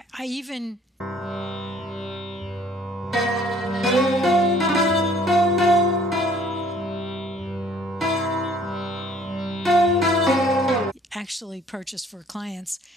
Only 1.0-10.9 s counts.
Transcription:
Already playing: tanpura G2 C3 G3, sitar E4
1.17 tanpura G3
1.78 tanpura G3
2.40 tanpura G2
3.02 tanpura C3
3.13 sitar A#3
3.64 tanpura G3
3.83 sitar C4
4.23 tanpura G3, sitar F4
4.60 sitar E4
4.69 sitar D4
4.75 sitar E4
4.89 tanpura G2
5.27 sitar F4
5.51 tanpura C3
5.58 sitar F4
6.12 tanpura G3, sitar E4
6.76 tanpura G3
7.38 tanpura G2
8.00 tanpura C3, sitar E4
8.62 tanpura G3
9.25 tanpura G3
9.65 sitar F4
9.86 tanpura G2
10.02 sitar E4
10.27 sitar C4
10.46 tanpura C3
10.68 sitar G3

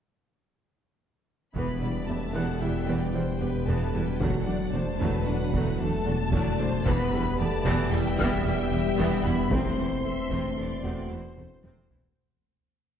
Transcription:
1.54 double bass section E1, detuned saw bass E1, cello section E2, synth pluck E3, viola section E3 B3, trombone section G3 B3, french horn section B3, violin section B4 B5, taiko
1.81 double bass section E1, cello section E2, viola section G3 E4, synth pluck G3, violin section D5
2.06 double bass section E1, cello section E2, french horn section A3, synth pluck B3, viola section B3 G4, violin section E5 A5
2.34 double bass section E1, cello section E2, viola section E3 B3, synth pluck E3, violin section F#5, grand piano F#6
2.61 double bass section E1, cello section E2, viola section G3 E4, french horn section G3, synth pluck E4, violin section E5 G5
2.88 double bass section E1, cello section E2, viola section E3 B3, synth pluck E3, violin section D5
3.13 double bass section E1, cello section E2, french horn section G3, viola section G3 E4, synth pluck G3, violin section C5 G5
3.40 double bass section E1, cello section E2, synth pluck G3, viola section B3 G4, violin section B4
3.67 double bass section E1, cello section E2, viola section E3 B3, synth pluck E3, french horn section A3, violin section A5
3.94 double bass section E1, cello section E2, viola section G3 E4, synth pluck G3
4.07 french horn section G3, violin section G5
4.20 double bass section E1, cello section E2, synth pluck D3, trombone section F#3 D4, viola section F#3 A3, french horn section F#3, violin section A4 F#5, taiko
4.46 double bass section E1, cello section E2, synth pluck F#3, viola section A3 D4, violin section D5
4.73 double bass section E1, cello section E2, synth pluck A3, french horn section A3, viola section D4 F#4, violin section C5 A5
5.00 double bass section E1, cello section E2, synth pluck D3, viola section F#3 A3, violin section B4, taiko
5.26 double bass section E1, cello section E2, french horn section F#3, viola section A3 D4, synth pluck D4, violin section F#5
5.53 double bass section E1, cello section E2, synth pluck D3, viola section F#3 A3, taiko
5.79 double bass section E1, cello section E2, synth pluck F#3, viola section A3 D4, french horn section A3, violin section A4 A5
6.06 double bass section E1, cello section E2, synth pluck F#3, viola section D4 F#4
6.32 double bass section E1, cello section E2, synth pluck D3, viola section F#3 A3, violin section D5, taiko
6.59 double bass section E1, cello section E2, synth pluck F#3, viola section A3 D4, violin section C5
6.85 double bass section E1, detuned saw bass E1, cello section E2, viola section E3 B3, synth pluck E3, trombone section G3 B3, french horn section B3, violin section B4 B5, taiko
7.12 double bass section E1, cello section E2, viola section G3 E4, synth pluck G3
7.39 double bass section E1, cello section E2, french horn section A3, viola section B3 G4, synth pluck B3, violin section D5 A5
7.66 double bass section E1, cello section E2, viola section E3 B3, synth pluck E3, taiko
7.92 double bass section E1, cello section E2, viola section G3 E4, french horn section G3, synth pluck E4, violin section E5 G5
8.18 double bass section E1, cello section E2, synth pluck E3, viola section E3 B3, taiko
8.45 double bass section E1, cello section E2, french horn section G3, viola section G3 E4, synth pluck G3, violin section G5
8.72 double bass section E1, cello section E2, synth pluck G3, viola section B3 G4, grand piano E5
8.98 double bass section E1, cello section E2, synth pluck E3, viola section E3 B3, taiko
9.24 double bass section E1, cello section E2, viola section G3 E4, synth pluck G3, french horn section B3, violin section B5
9.50 double bass section E1, cello section E2, viola section C3 C4, trombone section E3 A3, synth pluck A3, french horn section C4, violin section C5 C6, taiko
9.78 double bass section E1, cello section E2, viola section E3 E4, synth pluck C4
10.04 double bass section E1, cello section E2, viola section A3 A4, synth pluck E4, violin section E5
10.31 double bass section E1, cello section E2, viola section C3 C4, synth pluck A3, taiko
10.57 double bass section E1, cello section E2, viola section E3 E4, synth pluck A4, violin section D5, taiko low-mid
10.84 double bass section E1, cello section E2, viola section C3 C4, synth pluck A3, grand piano F#4 F#5, taiko
11.11 double bass section E1, cello section E2, viola section E3 E4, synth pluck C4, violin section C5
11.37 double bass section E1, cello section E2, viola section A3 A4, synth pluck C4, taiko low-mid
11.63 double bass section E1, cello section E2, viola section C3 C4, synth pluck A3, violin section C5, taiko high
11.90 double bass section E1, cello section E2, viola section E3 E4, synth pluck C4, taiko low

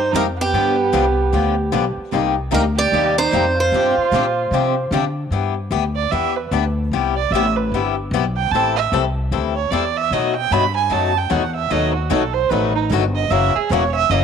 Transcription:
Already playing: upright bass G2, steel-string acoustic guitar C5
0.12 upright bass F2, steel-string acoustic guitar C3 G3, violin D#4
0.16 steel-string acoustic guitar A#3 D#4 G4 A#4
0.36 violin B3
0.41 steel-string acoustic guitar G4
0.53 upright bass G2, steel-string acoustic guitar D3 F3 B3 D4 G4
0.93 upright bass C2, steel-string acoustic guitar D3 F3 B3 D4 G4
1.33 upright bass D2, steel-string acoustic guitar D3 F3 B3 D4 G4
1.72 upright bass B1, steel-string acoustic guitar D3 F3 B3 D4 G4
1.97 muted upright bass stroke
2.12 upright bass C2, steel-string acoustic guitar C3 G3 A#3 D#4 G4
2.51 upright bass D2, steel-string acoustic guitar C3 G3 A#3 D#4 G4 A#4, violin D#4
2.77 violin G4, steel-string acoustic guitar D5
2.92 upright bass D#2, steel-string acoustic guitar C3 G3 A#3 D#4 G4
3.18 violin D#4, steel-string acoustic guitar C5
3.33 upright bass F2, steel-string acoustic guitar C3 G3 A#3 D#4 G4
3.58 violin F4, steel-string acoustic guitar C5
3.72 upright bass G2, steel-string acoustic guitar C3 F3 C4 D4 G4
3.97 muted upright bass stroke
4.12 upright bass A#2, steel-string acoustic guitar C3 F3 C4 D4
4.16 steel-string acoustic guitar G4
4.51 upright bass C3, steel-string acoustic guitar C3 F3 C4 D4 G4
4.91 steel-string acoustic guitar C3 F3 C4 D4 G4, upright bass D3
5.30 upright bass G2, steel-string acoustic guitar E3 B3 D4 G4
5.71 upright bass D2, steel-string acoustic guitar E3 B3 D4 G4
5.96 violin D5
6.11 upright bass E2, steel-string acoustic guitar E3 B3 D4 G4, violin E5
6.36 violin B4
6.51 upright bass D2, steel-string acoustic guitar E3 B3 D4 G4
6.92 upright bass C2, steel-string acoustic guitar C3 G3 B3 E4 G4
7.16 violin D5
7.31 upright bass A1, steel-string acoustic guitar C3, violin E5
7.35 steel-string acoustic guitar G3 B3 E4 G4
7.56 violin B4
7.72 upright bass G1, steel-string acoustic guitar C3 G3 B3 E4 G4
8.11 upright bass B1, steel-string acoustic guitar C3 G3 B3 E4 G4
8.36 violin G5
8.51 upright bass A1, steel-string acoustic guitar E3 G3 C4 E4, violin A5
8.55 steel-string acoustic guitar A4
8.76 violin E5
8.92 upright bass C2, steel-string acoustic guitar E3 G3 C4 E4 A4
9.31 upright bass D2, steel-string acoustic guitar E3 G3 C4 E4 A4
9.56 violin C#5
9.71 upright bass E2, steel-string acoustic guitar E3 G3 C4 E4 A4, violin D5
9.97 violin E5
10.11 upright bass B2, steel-string acoustic guitar B2 F#3 A3 D#4 F#4, violin D#5
10.37 violin G5
10.51 upright bass G2, steel-string acoustic guitar B2 F#3 A3 D#4 F#4, violin B5
10.77 violin G#5
10.90 upright bass F#2, steel-string acoustic guitar B2 F#3 A3 D#4 F#4, violin A5
11.18 violin G5
11.30 upright bass E2, steel-string acoustic guitar B2 F#3 A3 D#4 F#4, violin F#5
11.56 violin E5
11.70 upright bass D#2, steel-string acoustic guitar B2 D#3 F#3 A3 B3 D#4 F#4 A4, violin D#5
11.95 violin F#4
12.10 upright bass B1, steel-string acoustic guitar B2 D#3 F#3 A3 B3 D#4 F#4 A4, violin A4
12.33 violin C5
12.50 upright bass A1, steel-string acoustic guitar B2 D#3 F#3 A3 B3 D#4 F#4 A4, violin B4
12.75 violin D#4
12.90 upright bass G1, steel-string acoustic guitar B2 D#3 F#3 A3 B3 D#4 F#4 A4
13.15 violin D#5
13.30 upright bass F#1, steel-string acoustic guitar C#3 E3 F#3 A#3 C#4 E4 F#4 A#4, violin E5
13.56 violin G#4, muted upright bass stroke
13.69 upright bass E1, steel-string acoustic guitar C#3 E3 F#3 A#3 C#4 E4 F#4 A#4, violin C#5
13.95 violin E5
14.09 upright bass F#1, steel-string acoustic guitar C#3 E3 F#3 A#3 C#4 E4 F#4 A#4, violin D#5

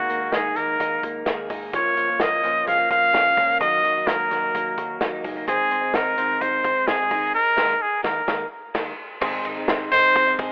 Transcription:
Already playing: clean electric guitar D#3 G#3 A#3 D#4, trumpet F#4
0.10 fingered electric bass D#2, clean electric guitar A#3, closed hi-hat
0.20 clean electric guitar G#3 A#3 D#4
0.32 fingered electric bass D#2, clean electric guitar D#4, trumpet G#4, snare, closed hi-hat
0.55 fingered electric bass D#2, clean electric guitar D#3 G#3 A#3 D#4, trumpet A#4, closed hi-hat
0.80 fingered electric bass D#2, clean electric guitar D#4, kick, closed hi-hat
1.03 fingered electric bass D#2, clean electric guitar A#3, kick, closed hi-hat
1.26 fingered electric bass D#2, clean electric guitar D#3 G#3 A#3 D#4 G#4, snare, closed hi-hat
1.49 fingered electric bass G#1, clean electric guitar D#3 G#3 A#3 D#4, kick, open hi-hat
1.73 fingered electric bass A#1, clean electric guitar A#2 F3 A#3 C#4, trumpet C#5, kick, closed hi-hat
1.97 fingered electric bass A#1, clean electric guitar F3, closed hi-hat
2.08 clean electric guitar F3 A#3 C#4
2.20 fingered electric bass A#1, clean electric guitar A#3, trumpet D#5, snare, closed hi-hat
2.43 fingered electric bass A#1, clean electric guitar A#2 F3 A#3 C#4, closed hi-hat
2.67 fingered electric bass A#1, clean electric guitar G#3, trumpet F5, kick, closed hi-hat
2.78 clean electric guitar A#3
2.90 fingered electric bass A#1, clean electric guitar F3, trumpet F5, kick, closed hi-hat
3.13 fingered electric bass A#1, clean electric guitar A#2 F3 A#3 C#4, snare, closed hi-hat
3.37 fingered electric bass C#2, clean electric guitar A#2 F3 A#3 C#4, kick, open hi-hat
3.61 fingered electric bass D#2, clean electric guitar D#3 F#3 A#3 D#4, trumpet D#5, kick, closed hi-hat
3.84 fingered electric bass D#2, clean electric guitar F#3, closed hi-hat
3.95 clean electric guitar F#3 A#3 D#4
4.07 fingered electric bass D#2, clean electric guitar A#3, trumpet A#4, snare, closed hi-hat
4.30 fingered electric bass D#2, clean electric guitar D#3 F#3 A#3 D#4, snare, closed hi-hat
4.55 fingered electric bass D#2, clean electric guitar A#3, kick, closed hi-hat
4.78 fingered electric bass D#2, clean electric guitar F#3, kick, closed hi-hat
5.00 fingered electric bass D#2, clean electric guitar D#3 F#3 A#3 D#4, snare, closed hi-hat
5.23 fingered electric bass F#1, clean electric guitar D#3 F#3 G#3 A#3 D#4, kick, open hi-hat
5.37 clean electric guitar A#3
5.47 fingered electric bass G#1, clean electric guitar G#2 D#3 G#3 C4 D#4, trumpet G#4, kick, closed hi-hat
5.71 fingered electric bass G#1, clean electric guitar C4, closed hi-hat
5.81 clean electric guitar G#3 C4 D#4
5.94 fingered electric bass G#1, clean electric guitar D#4, trumpet A#4, snare, closed hi-hat
6.17 fingered electric bass G#1, clean electric guitar D#3 G#3 C4 D#4, closed hi-hat
6.41 fingered electric bass G#1, clean electric guitar D#4, trumpet C5, kick, closed hi-hat
6.64 fingered electric bass G#1, clean electric guitar C4, kick, closed hi-hat
6.87 fingered electric bass G#1, clean electric guitar D#3 G#3 C4 D#4 G#4, trumpet G#4, snare, closed hi-hat
7.11 fingered electric bass C#2, clean electric guitar D#3 G#3 C4 D#4, kick, open hi-hat
7.35 trumpet A#4
7.57 fingered electric bass D#2, clean electric guitar G#3 A#3 D#4, kick, snare, crash
7.82 trumpet G#4
8.03 fingered electric bass D#2, clean electric guitar D#3 G#3 A#3 D#4, trumpet A#4, kick, snare
8.27 fingered electric bass D#2, clean electric guitar D#3 G#3 A#3 D#4, kick, snare
8.75 fingered electric bass D#2, clean electric guitar D#3 G#3 A#3 D#4, kick, snare, crash
9.21 fingered electric bass G#1, clean electric guitar G#2 D#3 G#3 C4 D#4 G#4, kick, crash
9.45 fingered electric bass G#1, clean electric guitar D#4, ride
9.56 clean electric guitar G#3 C4 D#4
9.68 fingered electric bass G#1, clean electric guitar C4, snare, ride
9.92 fingered electric bass G#1, clean electric guitar D#4, trumpet C5, snare, ride
10.16 fingered electric bass G#1, clean electric guitar C4, kick, ride
10.27 clean electric guitar G#3 C4 D#4
10.38 fingered electric bass G#1, clean electric guitar D#3 G#3 C4 D#4 G#4, kick, ride

